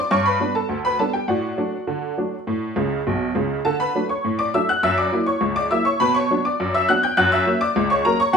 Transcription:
honky-tonk piano
Already playing: D6
0.00 D5
0.11 G2 C#5 C#6
0.26 B4 B5
0.40 G3 B3 D4
0.55 A4 A5
0.69 D2
0.85 B4 B5
0.99 G3 B3 D4 A4 A5
1.13 G4 G5
1.28 A2 F#4 D5 F#5
1.57 F#3 A3 D4
1.87 D3
2.18 F#3 A3 D4
2.47 A2
2.76 C#2 C#3
3.07 B1 B2
3.35 C#2 C#3
3.65 D3 A4 A5
3.80 B4 B5
3.95 F#3 A3 D4
4.09 C#5 C#6
4.25 A2
4.39 D5 D6
4.54 F#3 A3 D4 E5 E6
4.69 F#5 F#6
4.83 F#2 E5 E6
4.98 D5 D6
5.12 F#3 A#3 E4
5.26 C#5 C#6
5.41 C#2
5.56 D5 D6
5.71 F#3 A#3 E4 E5 E6
5.85 C#5 C#6
6.00 B2 B4 B5
6.15 C#5 C#6
6.30 F#3 B3 D4
6.45 D5 D6
6.60 F#2
6.75 E5 E6
6.89 F#3 B3 D4 F#5 F#6
7.03 G5 G6
7.17 F#2 F#5 F#6
7.32 E5 E6
7.46 F#3 A#3 C#4
7.61 D5 D6
7.76 C#2
7.90 C#5 C#6
8.05 F#3 A#3 C#4 A#4 A#5
8.20 C#5 C#6
8.33 B2 F#5

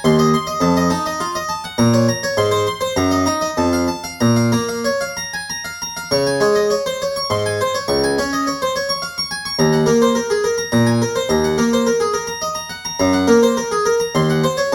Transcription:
harpsichord
0.04 D#2 C6
0.19 D#5
0.34 C6
0.47 D#5
0.61 F2 A5
0.77 D#5
0.90 D#4 A5
1.06 D#5
1.20 F4
1.35 D#5
1.49 A5
1.64 F#5
1.78 A#2 A#5
1.94 C#5
2.09 A#5
2.23 C#5
2.37 G#2 C6
2.51 C5
2.67 C6
2.81 C5
2.96 F#2 A#5
3.11 D#5
3.26 D#4 A#5
3.41 D#5
3.57 F2 A5
3.73 F5
3.88 A5
4.04 F5
4.21 A#2 A#5
4.36 F5
4.52 A#3 A#5
4.69 F5
4.84 C#5
5.01 F5
5.17 A#5
5.34 G#5
5.50 A#5
5.65 F5
5.82 A#5
5.97 F5
6.11 C#3 C#6
6.27 G#5
6.40 G#3 C#5
6.55 D#5
6.70 C#5
6.86 C5
7.02 C#5
7.16 C#6
7.30 G#2 C6
7.46 G#5
7.61 C5
7.74 C#5
7.88 C#2 C#6
8.04 G#5
8.18 C#4 C#5
8.33 D#5
8.47 C#5
8.62 C5
8.76 C#5
8.89 C#6
9.02 F5
9.18 C#6
9.31 G#5
9.45 C#6
9.59 D#2 A#5
9.73 F#5
9.86 A#3 A#4
10.02 C5
10.15 A#4
10.30 G#4
10.44 A#4
10.58 A#5
10.72 A#2 A#5
10.87 G#5
11.02 A#4
11.16 C5
11.29 D#2 A#5
11.44 F#5
11.58 A#3 A#4
11.73 C5
11.87 A#4
12.00 G#4
12.14 A#4
12.27 A#5
12.42 D#5
12.55 A#5
12.70 F#5
12.85 A#5
12.99 F#2 A#5
13.13 F#5
13.27 A#3 A#4
13.43 C5
13.57 A#4
13.71 G#4
13.86 A#4
14.00 A#5
14.15 D#2 C6
14.30 F#5
14.44 C5
14.57 C#5

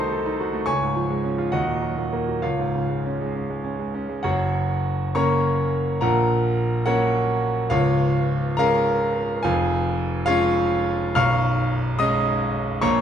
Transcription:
grand piano
Already playing: C2 C3 D#3 A3 F#4 A4 C5 D#5 A5 C6 D#6
0.00 D#4
0.12 A4
0.26 D#4
0.40 F#4
0.53 A3
0.66 C#2 C#5 G#5 C#6
0.81 G#2
0.96 F3
1.10 G#3
1.24 C#4
1.38 F4
1.52 D#2 F#4 D#5 F#5
1.68 A#2
1.82 F#3
1.98 A#2
2.13 A#3
2.28 F#3
2.42 C#2 F4 C#5 F5
2.59 G#2
2.75 C#3
2.89 G#3
3.06 C#4
3.21 G#3
3.35 C#4
3.50 G#3
3.64 C#4
3.79 G#3
3.94 C#4
4.09 G#3
4.23 F#1 F#2 F#4 C#5 F#5
5.15 C#3 A#3 C#4 C#5 A#5 C#6
6.01 A#1 A#2 A#4 F#5 A#5
6.86 F#3 A#3 C#4 F#4 C#5 F#5
7.70 C#1 C#2 F4 C#5 F5
8.57 G#3 C#4 A#4 F5 A#5
9.43 F1 F2 G#4 F5 G#5
10.26 G#3 C#4 F4 C#5 F5
11.15 B0 B1 F5 C#6 F6
11.99 G#3 C#4 D#5 D#6
12.82 A#1 A#2 C#5 A#5 C#6

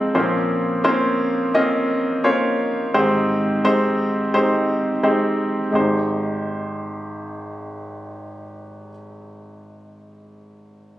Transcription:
grand piano
Already playing: F2 C3 G#3 C4 D#4 F4 G4 C5
0.15 A#2 F3 A#3 C4 C#4 F4 C5
0.84 A#3 C4 C#4 F4 C5
1.54 A#3 C4 C#4 F4 D#5
2.24 A#3 C#4 F4 C5 C#5
2.94 G#2 D#3 G#3 C4 D#4 G4 C5
3.65 G#3 C4 D#4 G4 C5
4.34 G#3 C4 D#4 G4 C5
5.03 G#3 C4 D#4 G4 C5
5.71 G#1 G#3 D#4 G4
5.75 C5

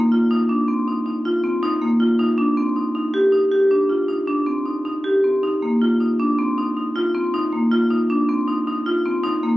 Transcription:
marimba
0.12 F4
0.31 D#4
0.49 D4
0.68 C4
0.88 D#4
1.06 D#4
1.25 F4
1.44 C4
1.63 D#4
1.82 A#3
2.00 F4
2.19 D#4
2.38 D4
2.57 C4
2.76 D#4
2.95 D#4
3.14 G4
3.32 D#4
3.52 G4
3.71 D4
3.89 F4
4.08 D#4
4.28 D4
4.46 C4
4.65 D#4
4.85 D#4
5.04 G4
5.24 C4
5.43 D#4
5.62 A#3
5.82 F4
6.00 D#4
6.20 D4
6.38 C4
6.58 D#4
6.77 D#4
6.96 F4
7.15 C4
7.34 D#4
7.53 A#3
7.72 F4
7.91 D#4
8.10 D4
8.29 C4
8.48 D#4
8.67 D#4
8.86 F4
9.05 C4
9.24 D#4
9.43 A#3

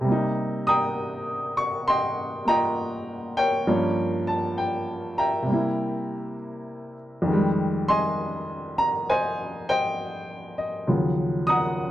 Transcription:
upright piano
0.01 C3 G3
0.08 A#3 D#4
0.67 G5 A#5 D#6
1.57 C#6
1.88 D#5 G5 C6
2.45 A#3 F4 D#5 G5 A#5
3.37 A#4 C#5 G5
3.67 G2 F3 A#3 C#4
4.27 A5
4.58 G5
5.18 E5 G5 A#5
5.42 C3 G3
5.50 A#3 E4
7.22 F2 D#3
7.29 G3 G#3
7.88 D#5 G#5 C6
8.78 A#5
9.10 C5 D#5 G#5
9.69 C5 D#5 G5
10.58 D#5
10.87 D#2 C#3 F3 F#3
11.47 F#5 A#5 D#6

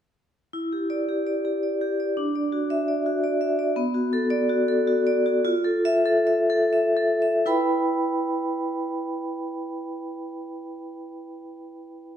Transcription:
vibraphone
0.53 E4
0.72 G4
0.90 D5
1.09 G4
1.27 D5
1.45 G4
1.63 D5
1.81 G4
2.00 D5
2.17 D4
2.36 D5
2.52 F#4
2.70 E5
2.88 D5
3.06 F#4
3.24 D5
3.41 E5
3.59 D5
3.76 B3
3.94 F#4
4.13 A4
4.30 D5
4.50 F#4
4.68 A4
4.88 F#4
5.07 D5
5.26 F#4
5.45 F4
5.64 A4
5.85 E5
6.05 A4
6.27 E5
6.50 A4
6.73 E5
6.97 A4
7.22 E5
7.46 E4 B4 G5 B5

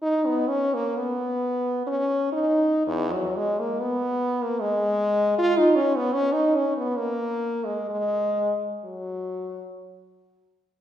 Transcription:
french horn
0.02 D#4
0.26 B3
0.49 C#4
0.74 A#3
0.97 B3
1.87 C#4
2.33 D#4
2.87 E2
3.13 F#3
3.36 G#3
3.60 A#3
3.80 B3
4.43 A#3
4.61 G#3
5.38 F4
5.58 D#4
5.76 C#4
5.96 B3
6.13 C#4
6.33 D#4
6.56 C#4
6.77 B3
6.98 A#3
7.65 G#3
7.90 G#3
8.84 F#3

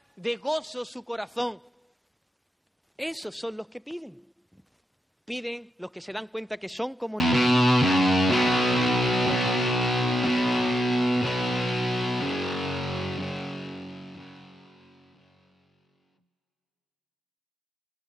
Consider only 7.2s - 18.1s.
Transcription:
distorted electric guitar
Already playing: E2
7.33 B2
7.83 F#2
8.29 B2 F#3
8.34 B3
9.27 B2 F#3
9.31 B3
10.24 B2 F#3
10.28 B3
11.22 B2 F#3
11.26 B3
12.20 F#2 C#3 F#3
13.18 F#2 C#3
13.23 F#3
14.16 F#2 C#3
14.20 F#3
15.14 F#2 C#3
15.18 F#3

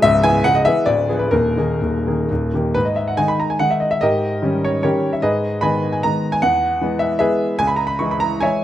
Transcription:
grand piano
0.02 C#1 C#2 E5
0.24 E3 B3 G#4 G#5
0.44 C#1 C#2 F#5
0.55 D#5
0.65 E3 B3 G#4 E5
0.86 D1 D2 D5
1.09 F3 B3 G#4
1.19 B4
1.31 D#1 D#2 A#4
1.57 D#3 A#3 G#4
1.82 D#1 D#2
2.07 D#3 A#3 G#4
2.31 D#1 D#2
2.54 D#3 A#3 G4
2.74 G#2 B4
2.85 D#5
2.96 E5
3.08 F#5
3.17 D#3 G#3 D#4 G#5
3.28 B5
3.40 A#5
3.50 G#5
3.59 D#3 G#3 D#4 F#5
3.71 E5
3.80 D#5
3.91 E5
4.01 G#2 G4 A#4 D#5
4.42 D#3 G3 C#4
4.64 C#5
4.83 D#3 G3 C#4 G4 A#4 C#5
5.13 E5
5.22 G#2 G#4 B4 D#5
5.61 D#3 G#3 B3 D#5 G#5 B5
5.92 G#5
6.03 D#3 G#3 B3 A#5
6.32 G#5
6.42 E2 F#5
6.81 E3 G#3 B3
6.99 E5
7.19 E3 G#3 B3 G#4 B4 E5
7.59 C#2 G#5
7.67 B5
7.76 A#5
7.87 B5
7.99 E3 G#3 E4 C#6
8.11 B5
8.20 A#5
8.41 E3 G#3 E4 C#5 E5 G#5

